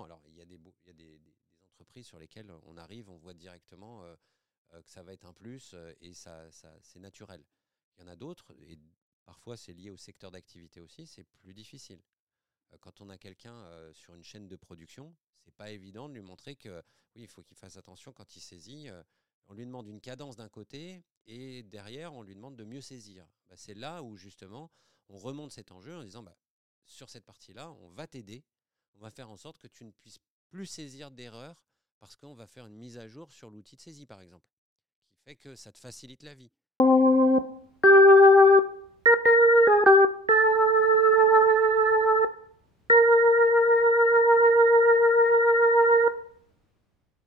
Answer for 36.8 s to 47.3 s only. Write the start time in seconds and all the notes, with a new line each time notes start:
Already playing: C4
37.84 G4
39.06 A#4
39.25 A#4
39.67 G#4
39.86 G4
40.29 A4
42.90 A#4